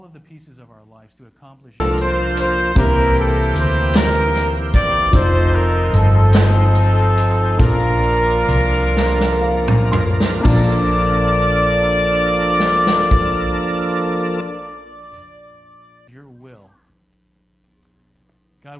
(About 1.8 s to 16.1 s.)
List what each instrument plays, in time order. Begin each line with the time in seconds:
Already playing: fingered electric bass C2, grand piano A#2 A#3 D4 F4 D5 A5, tonewheel organ F3 A#3 D4 F4, horn section A4
1.98 horn section C5, closed hi-hat
2.37 horn section C5, closed hi-hat
2.75 fingered electric bass C2, grand piano C3 A#3 C4 E4 G4 C5, tonewheel organ E3 A#3 C4 G4, horn section E4 G4 A#4, kick, closed hi-hat
3.16 horn section A4, closed hi-hat
3.55 fingered electric bass D2, horn section C5, closed hi-hat
3.94 horn section A#4, snare, closed hi-hat
4.34 snare, closed hi-hat
4.74 horn section D5, kick, closed hi-hat
5.12 fingered electric bass F1, grand piano F3 C4 D#4 F4 C5, tonewheel organ F3 C4 D#4 G4, horn section D#4 A4 C5, kick, closed hi-hat
5.21 tonewheel organ C5
5.53 horn section A#4, closed hi-hat
5.93 fingered electric bass G1, horn section A4, closed hi-hat
6.33 horn section C4 D#4 A4, snare, closed hi-hat
6.75 closed hi-hat
7.17 closed hi-hat
7.57 fingered electric bass A#1, grand piano A#2 A#3 D4 F4 D5 A5, tonewheel organ F3 A#3 D4 A#4, horn section D4 F4 A#4, kick, closed hi-hat
8.03 closed hi-hat
8.48 fingered electric bass C2, closed hi-hat
8.97 snare
9.21 snare
9.42 grand piano F5
9.68 mid tom
9.92 grand piano C6, floor tom
10.20 snare
10.41 tonewheel organ F3 A#3 D4, grand piano A#3 D4 F4
10.45 fingered electric bass A#1, grand piano A#1 A4 D5, tonewheel organ A4, horn section D5, kick, crash
12.60 snare
12.87 snare
13.11 kick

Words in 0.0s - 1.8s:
of the pieces of our lives to accomplish